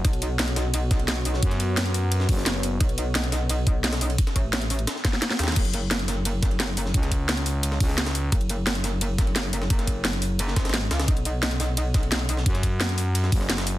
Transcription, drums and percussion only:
0.05 kick, closed hi-hat, ride
0.13 closed hi-hat
0.22 closed hi-hat, ride
0.39 snare, closed hi-hat, ride
0.48 closed hi-hat
0.56 snare, open hi-hat, ride
0.74 closed hi-hat, ride
0.91 kick, snare, closed hi-hat, ride
0.99 ride
1.08 snare, closed hi-hat, ride
1.25 open hi-hat, ride
1.34 snare
1.43 kick, closed hi-hat, ride
1.51 snare, closed hi-hat
1.60 closed hi-hat, ride
1.77 snare, closed hi-hat, ride
1.86 closed hi-hat
1.94 open hi-hat, ride
2.12 closed hi-hat, ride
2.20 snare
2.29 kick, closed hi-hat, open hi-hat
2.37 snare
2.46 snare, closed hi-hat, ride
2.63 open hi-hat, ride
2.80 kick, closed hi-hat, ride
2.89 closed hi-hat
2.98 closed hi-hat, ride
3.15 snare, closed hi-hat, ride
3.24 closed hi-hat
3.32 snare, open hi-hat, ride
3.49 closed hi-hat, ride
3.67 kick, closed hi-hat
3.84 snare, closed hi-hat, ride
3.93 snare, ride
4.01 open hi-hat
4.10 ride
4.18 kick, closed hi-hat, ride
4.27 snare, closed hi-hat
4.36 kick, closed hi-hat, ride
4.53 snare, closed hi-hat, ride
4.62 closed hi-hat
4.70 open hi-hat, ride
4.79 closed hi-hat
4.87 snare, closed hi-hat, ride
4.96 snare
5.05 kick, snare, closed hi-hat, ride
5.13 snare
5.22 snare, closed hi-hat, ride
5.30 snare
5.39 snare, open hi-hat, ride
5.44 snare, ride
5.48 snare, ride
5.52 snare, ride
5.56 kick, closed hi-hat, crash, ride
5.65 closed hi-hat
5.74 closed hi-hat, ride
5.91 snare, closed hi-hat, ride
5.99 closed hi-hat
6.08 snare, open hi-hat, ride
6.25 closed hi-hat, ride
6.43 kick, snare, closed hi-hat, ride
6.51 ride
6.60 snare, closed hi-hat, ride
6.77 open hi-hat, ride
6.86 snare
6.94 kick, closed hi-hat, ride
7.03 snare, closed hi-hat
7.12 kick, closed hi-hat, ride
7.29 snare, closed hi-hat, ride
7.37 closed hi-hat
7.46 open hi-hat, ride
7.63 closed hi-hat, ride
7.72 snare
7.80 kick, closed hi-hat, open hi-hat
7.89 snare
7.98 snare, closed hi-hat, ride
8.06 snare, ride
8.15 open hi-hat, ride
8.32 kick, closed hi-hat, ride
8.41 closed hi-hat
8.49 closed hi-hat, ride
8.67 snare, closed hi-hat, ride
8.75 closed hi-hat
8.84 snare, open hi-hat, ride
9.01 closed hi-hat, ride
9.18 kick, snare, closed hi-hat, ride
9.27 ride
9.36 snare, closed hi-hat, ride
9.53 open hi-hat, ride
9.62 snare
9.70 kick, closed hi-hat, ride
9.79 snare, closed hi-hat
9.87 kick, closed hi-hat, ride
10.05 snare, closed hi-hat, ride
10.13 closed hi-hat
10.22 open hi-hat, ride
10.39 closed hi-hat, ride
10.48 snare
10.56 kick, snare, closed hi-hat, ride
10.65 snare, ride
10.69 snare, ride
10.74 snare, closed hi-hat, ride
10.91 snare, open hi-hat, ride
11.00 snare, ride
11.08 kick, closed hi-hat, ride
11.17 closed hi-hat
11.25 closed hi-hat, ride
11.43 snare, closed hi-hat, ride
11.51 closed hi-hat
11.60 snare, open hi-hat, ride
11.77 closed hi-hat, ride
11.94 kick, snare, closed hi-hat, ride
12.03 ride
12.12 snare, closed hi-hat, ride
12.29 open hi-hat, ride
12.37 snare
12.46 kick, closed hi-hat, ride
12.55 snare, closed hi-hat
12.63 kick, closed hi-hat, ride
12.81 snare, closed hi-hat, ride
12.89 closed hi-hat
12.98 open hi-hat, ride
13.15 closed hi-hat, ride
13.24 snare
13.32 kick, closed hi-hat, open hi-hat
13.41 snare
13.50 snare, closed hi-hat, ride
13.58 snare, ride
13.67 open hi-hat, ride

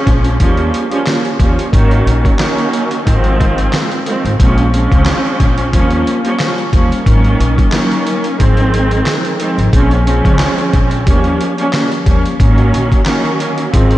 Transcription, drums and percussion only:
0.07 kick, closed hi-hat
0.24 closed hi-hat
0.40 kick, closed hi-hat
0.57 closed hi-hat
0.74 closed hi-hat
0.92 closed hi-hat
1.06 snare, clap, closed hi-hat
1.25 closed hi-hat
1.40 kick, closed hi-hat
1.59 closed hi-hat
1.73 kick, closed hi-hat
1.91 closed hi-hat
2.07 closed hi-hat
2.25 kick, closed hi-hat
2.39 snare, clap, closed hi-hat
2.58 closed hi-hat
2.73 closed hi-hat
2.91 closed hi-hat
3.07 kick, closed hi-hat
3.24 closed hi-hat
3.40 kick, closed hi-hat
3.58 closed hi-hat
3.73 snare, clap, closed hi-hat
3.91 closed hi-hat
4.06 closed hi-hat
4.25 closed hi-hat
4.40 kick, closed hi-hat
4.58 closed hi-hat
4.74 closed hi-hat
4.92 kick, closed hi-hat
5.05 snare, clap, closed hi-hat
5.25 closed hi-hat
5.40 kick, closed hi-hat
5.58 closed hi-hat
5.73 kick, closed hi-hat
5.90 closed hi-hat
6.07 closed hi-hat
6.25 closed hi-hat
6.39 snare, clap, closed hi-hat
6.58 closed hi-hat
6.73 kick, closed hi-hat
6.92 closed hi-hat
7.06 kick, closed hi-hat
7.24 closed hi-hat
7.40 closed hi-hat
7.58 kick, closed hi-hat
7.72 snare, clap, closed hi-hat
7.92 closed hi-hat
8.07 closed hi-hat
8.24 closed hi-hat
8.40 kick, closed hi-hat
8.57 closed hi-hat
8.74 closed hi-hat
8.91 closed hi-hat
9.06 snare, clap, closed hi-hat
9.25 closed hi-hat
9.40 closed hi-hat
9.59 closed hi-hat
9.73 kick, closed hi-hat
9.91 closed hi-hat
10.07 closed hi-hat
10.25 kick, closed hi-hat
10.39 snare, clap, closed hi-hat
10.58 closed hi-hat
10.73 kick, closed hi-hat
10.91 closed hi-hat
11.07 kick, closed hi-hat
11.24 closed hi-hat
11.41 closed hi-hat
11.58 closed hi-hat
11.73 snare, clap, closed hi-hat
11.92 closed hi-hat
12.06 kick, closed hi-hat
12.26 closed hi-hat
12.40 kick, closed hi-hat
12.58 closed hi-hat
12.74 closed hi-hat
12.92 kick, closed hi-hat
13.05 snare, clap, closed hi-hat
13.25 closed hi-hat
13.40 closed hi-hat
13.58 closed hi-hat
13.74 kick, closed hi-hat
13.91 closed hi-hat

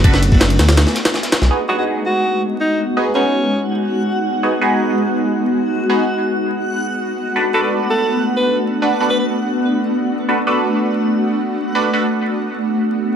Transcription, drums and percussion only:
0.04 kick, closed hi-hat, open hi-hat
0.14 snare, shaker
0.22 closed hi-hat
0.32 kick, open hi-hat
0.40 snare, closed hi-hat
0.50 closed hi-hat
0.59 snare, closed hi-hat, open hi-hat
0.69 snare, closed hi-hat
0.77 snare, closed hi-hat, shaker
0.87 snare
0.95 snare, closed hi-hat, shaker
1.05 snare, closed hi-hat
1.14 snare, shaker
1.23 snare, closed hi-hat, shaker
1.32 snare, closed hi-hat, shaker
1.41 snare, shaker

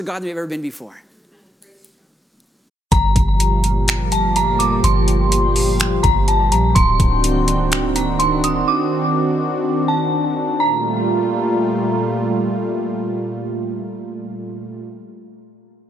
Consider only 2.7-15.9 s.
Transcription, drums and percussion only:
2.92 kick, closed hi-hat
3.16 kick, closed hi-hat
3.40 closed hi-hat
3.64 closed hi-hat
3.88 finger snap, closed hi-hat
4.12 closed hi-hat
4.36 closed hi-hat
4.60 closed hi-hat
4.84 closed hi-hat
5.08 closed hi-hat
5.32 closed hi-hat
5.56 open hi-hat
5.80 finger snap, closed hi-hat
6.04 kick, closed hi-hat
6.28 closed hi-hat
6.52 closed hi-hat
6.76 kick, closed hi-hat
7.00 kick, closed hi-hat
7.24 closed hi-hat
7.48 closed hi-hat
7.72 finger snap, closed hi-hat
7.96 closed hi-hat
8.20 closed hi-hat
8.44 closed hi-hat

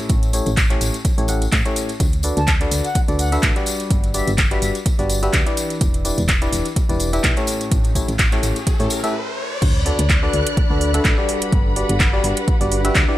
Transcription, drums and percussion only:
0.09 kick, closed hi-hat, tambourine
0.23 closed hi-hat, tambourine
0.33 open hi-hat, tambourine
0.46 closed hi-hat, tambourine
0.57 kick, clap, closed hi-hat, tambourine
0.70 clap, closed hi-hat, tambourine
0.81 open hi-hat, tambourine
0.94 closed hi-hat, tambourine
1.05 kick, closed hi-hat, tambourine
1.18 open hi-hat, tambourine
1.28 open hi-hat, tambourine
1.42 closed hi-hat, tambourine
1.52 kick, clap, closed hi-hat, tambourine
1.65 closed hi-hat, tambourine
1.76 open hi-hat, tambourine
1.89 closed hi-hat, tambourine
2.00 kick, closed hi-hat, tambourine
2.13 closed hi-hat, tambourine
2.23 open hi-hat, tambourine
2.37 closed hi-hat, tambourine
2.48 kick, clap, closed hi-hat, tambourine
2.61 closed hi-hat, tambourine
2.71 open hi-hat, tambourine
2.84 closed hi-hat, tambourine
2.95 kick, closed hi-hat, tambourine
3.08 closed hi-hat, tambourine
3.19 open hi-hat, tambourine
3.32 closed hi-hat, tambourine
3.43 kick, clap, closed hi-hat, tambourine
3.56 closed hi-hat, tambourine
3.66 open hi-hat, tambourine
3.80 closed hi-hat, tambourine
3.91 kick, closed hi-hat, tambourine
4.03 closed hi-hat, tambourine
4.14 open hi-hat, tambourine
4.27 closed hi-hat, tambourine
4.38 kick, clap, closed hi-hat, tambourine
4.51 closed hi-hat, tambourine
4.62 open hi-hat, tambourine
4.75 closed hi-hat, tambourine
4.86 kick, closed hi-hat, tambourine
4.99 open hi-hat, tambourine
5.09 open hi-hat, tambourine
5.23 closed hi-hat, tambourine
5.33 kick, clap, closed hi-hat, tambourine
5.47 closed hi-hat, tambourine
5.57 open hi-hat, tambourine
5.70 closed hi-hat, tambourine
5.81 kick, closed hi-hat, tambourine
5.94 closed hi-hat, tambourine
6.05 open hi-hat, tambourine
6.18 closed hi-hat, tambourine
6.28 kick, clap, closed hi-hat, tambourine
6.41 closed hi-hat, tambourine
6.52 open hi-hat, tambourine
6.65 closed hi-hat, tambourine
6.76 kick, closed hi-hat, tambourine
6.89 closed hi-hat, tambourine
7.00 open hi-hat, tambourine
7.13 closed hi-hat, tambourine
7.24 kick, clap, closed hi-hat, tambourine
7.36 closed hi-hat, tambourine
7.47 open hi-hat, tambourine
7.61 closed hi-hat, tambourine
7.71 kick, closed hi-hat, tambourine
7.84 closed hi-hat, tambourine
7.95 kick, open hi-hat, tambourine
8.08 closed hi-hat, tambourine
8.19 kick, clap, closed hi-hat, tambourine
8.32 clap, closed hi-hat, tambourine
8.43 open hi-hat, tambourine
8.56 closed hi-hat, tambourine
8.67 kick, closed hi-hat, tambourine
8.79 open hi-hat, tambourine
8.90 open hi-hat, tambourine
9.04 closed hi-hat, tambourine
9.62 kick, closed hi-hat, crash
9.86 open hi-hat
9.99 closed hi-hat
10.10 kick, clap, closed hi-hat
10.33 open hi-hat
10.47 closed hi-hat
10.57 kick, closed hi-hat
10.81 open hi-hat
10.94 closed hi-hat
11.05 kick, clap, closed hi-hat
11.29 open hi-hat
11.42 closed hi-hat
11.52 kick, closed hi-hat
11.76 open hi-hat
11.89 closed hi-hat
12.00 kick, clap, closed hi-hat
12.24 open hi-hat
12.37 closed hi-hat
12.48 kick, closed hi-hat
12.61 open hi-hat
12.72 open hi-hat
12.85 closed hi-hat
12.95 kick, clap, closed hi-hat

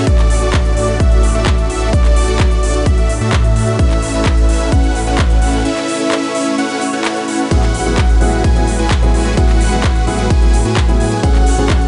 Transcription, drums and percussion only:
0.07 kick, closed hi-hat
0.19 clap, closed hi-hat
0.30 open hi-hat
0.53 kick, clap, closed hi-hat
0.65 closed hi-hat
0.77 open hi-hat
0.88 closed hi-hat
1.00 kick, closed hi-hat
1.12 closed hi-hat
1.23 open hi-hat
1.46 kick, clap, closed hi-hat
1.58 closed hi-hat
1.70 open hi-hat
1.93 kick, closed hi-hat
2.05 clap, closed hi-hat
2.16 open hi-hat
2.28 closed hi-hat
2.40 kick, clap, closed hi-hat
2.51 closed hi-hat
2.63 open hi-hat
2.75 closed hi-hat
2.86 kick, closed hi-hat
2.98 closed hi-hat
3.09 open hi-hat
3.21 closed hi-hat
3.33 kick, clap, closed hi-hat
3.44 closed hi-hat
3.56 open hi-hat
3.68 closed hi-hat
3.79 kick, closed hi-hat
3.91 clap, closed hi-hat
4.02 open hi-hat
4.14 closed hi-hat
4.26 kick, clap, closed hi-hat
4.37 closed hi-hat
4.49 open hi-hat
4.60 closed hi-hat
4.72 kick, closed hi-hat
4.84 closed hi-hat
4.95 open hi-hat
5.07 closed hi-hat
5.18 kick, clap, closed hi-hat
5.30 closed hi-hat
5.42 open hi-hat
5.53 closed hi-hat
5.65 closed hi-hat
5.77 clap, closed hi-hat
5.88 open hi-hat
6.00 closed hi-hat
6.12 clap, closed hi-hat
6.23 closed hi-hat
6.35 open hi-hat
6.47 closed hi-hat
6.58 closed hi-hat
6.70 closed hi-hat
6.81 open hi-hat
6.93 closed hi-hat
7.05 clap, closed hi-hat
7.16 closed hi-hat
7.28 open hi-hat
7.40 closed hi-hat
7.51 kick, closed hi-hat, ride, crash
7.63 clap, closed hi-hat
7.74 open hi-hat
7.86 closed hi-hat
7.98 kick, clap, closed hi-hat, ride
8.09 closed hi-hat
8.21 open hi-hat
8.33 closed hi-hat
8.44 kick, closed hi-hat, ride
8.56 closed hi-hat
8.68 open hi-hat
8.79 closed hi-hat
8.91 kick, clap, closed hi-hat, ride
9.03 closed hi-hat
9.14 open hi-hat
9.26 closed hi-hat
9.37 kick, closed hi-hat, ride
9.49 clap, closed hi-hat
9.61 open hi-hat
9.72 closed hi-hat
9.84 kick, clap, closed hi-hat, ride
9.96 closed hi-hat
10.07 open hi-hat
10.19 closed hi-hat
10.30 kick, closed hi-hat, ride
10.42 closed hi-hat
10.54 open hi-hat
10.65 closed hi-hat
10.77 kick, clap, closed hi-hat, ride
10.89 closed hi-hat
11.00 open hi-hat
11.12 closed hi-hat
11.23 kick, closed hi-hat, ride
11.35 clap, closed hi-hat
11.47 open hi-hat
11.58 closed hi-hat
11.70 kick, clap, closed hi-hat, ride
11.81 closed hi-hat

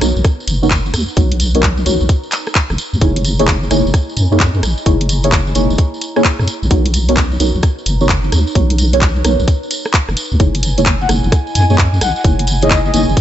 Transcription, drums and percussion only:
0.01 cross-stick, closed hi-hat, tambourine
0.17 tambourine
0.25 kick, cross-stick, closed hi-hat, tambourine
0.40 tambourine
0.47 closed hi-hat, tambourine
0.63 tambourine
0.71 kick, clap, closed hi-hat, tambourine
0.86 tambourine
0.94 cross-stick, closed hi-hat, tambourine
1.08 tambourine
1.17 kick, closed hi-hat, tambourine
1.31 closed hi-hat, tambourine
1.40 closed hi-hat, tambourine
1.55 closed hi-hat, tambourine
1.63 kick, clap, closed hi-hat, tambourine
1.77 tambourine
1.86 closed hi-hat, tambourine
2.01 tambourine
2.09 kick, closed hi-hat, tambourine
2.23 tambourine
2.31 clap, closed hi-hat, tambourine
2.47 cross-stick, tambourine
2.55 kick, clap, closed hi-hat, tambourine
2.70 cross-stick, tambourine
2.78 closed hi-hat, tambourine
2.93 tambourine
3.01 kick, closed hi-hat, tambourine
3.16 closed hi-hat, tambourine
3.25 closed hi-hat, tambourine
3.39 closed hi-hat, tambourine
3.48 kick, clap, closed hi-hat, tambourine
3.63 tambourine
3.71 cross-stick, closed hi-hat, tambourine
3.87 tambourine
3.94 kick, cross-stick, closed hi-hat, tambourine
4.09 tambourine
4.17 closed hi-hat, tambourine
4.32 tambourine
4.40 kick, clap, closed hi-hat, tambourine
4.54 tambourine
4.63 cross-stick, closed hi-hat, tambourine
4.78 tambourine
4.86 kick, closed hi-hat, tambourine
5.00 closed hi-hat, tambourine
5.09 closed hi-hat, tambourine
5.23 closed hi-hat, tambourine
5.32 kick, clap, closed hi-hat, tambourine
5.47 tambourine
5.55 closed hi-hat, tambourine
5.70 tambourine
5.78 kick, closed hi-hat, tambourine
5.94 tambourine
6.01 closed hi-hat, tambourine
6.16 cross-stick, tambourine
6.24 kick, clap, closed hi-hat, tambourine
6.39 cross-stick, tambourine
6.47 closed hi-hat, tambourine
6.63 tambourine
6.71 kick, closed hi-hat, tambourine
6.86 closed hi-hat, tambourine
6.94 closed hi-hat, tambourine
7.08 closed hi-hat, tambourine
7.16 kick, clap, closed hi-hat, tambourine
7.32 tambourine
7.40 closed hi-hat, tambourine
7.55 tambourine
7.63 kick, cross-stick, closed hi-hat, tambourine
7.78 tambourine
7.86 closed hi-hat, tambourine
8.01 tambourine
8.09 kick, clap, closed hi-hat, tambourine
8.24 tambourine
8.32 cross-stick, closed hi-hat, tambourine
8.47 tambourine
8.55 kick, closed hi-hat, tambourine
8.70 closed hi-hat, tambourine
8.78 closed hi-hat, tambourine
8.93 closed hi-hat, tambourine
9.02 kick, clap, closed hi-hat, tambourine
9.16 tambourine
9.24 cross-stick, closed hi-hat, tambourine
9.40 tambourine
9.48 kick, closed hi-hat, tambourine
9.63 tambourine
9.71 closed hi-hat, tambourine
9.85 cross-stick, tambourine
9.94 kick, clap, closed hi-hat, tambourine
10.09 cross-stick, tambourine
10.17 closed hi-hat, tambourine
10.32 tambourine
10.40 kick, closed hi-hat, tambourine
10.55 closed hi-hat, tambourine
10.63 closed hi-hat, tambourine
10.77 closed hi-hat, tambourine
10.86 kick, clap, closed hi-hat, tambourine
11.01 tambourine
11.09 cross-stick, closed hi-hat, tambourine
11.24 tambourine
11.32 kick, cross-stick, closed hi-hat, tambourine
11.47 tambourine
11.55 closed hi-hat, tambourine
11.70 tambourine
11.78 kick, clap, closed hi-hat, tambourine
11.94 tambourine
12.01 cross-stick, closed hi-hat, tambourine
12.16 tambourine
12.24 kick, closed hi-hat, tambourine
12.39 closed hi-hat, tambourine
12.47 closed hi-hat, tambourine
12.61 closed hi-hat, tambourine
12.71 kick, clap, closed hi-hat, tambourine
12.85 tambourine
12.94 closed hi-hat, tambourine
13.09 tambourine
13.17 kick, closed hi-hat, tambourine

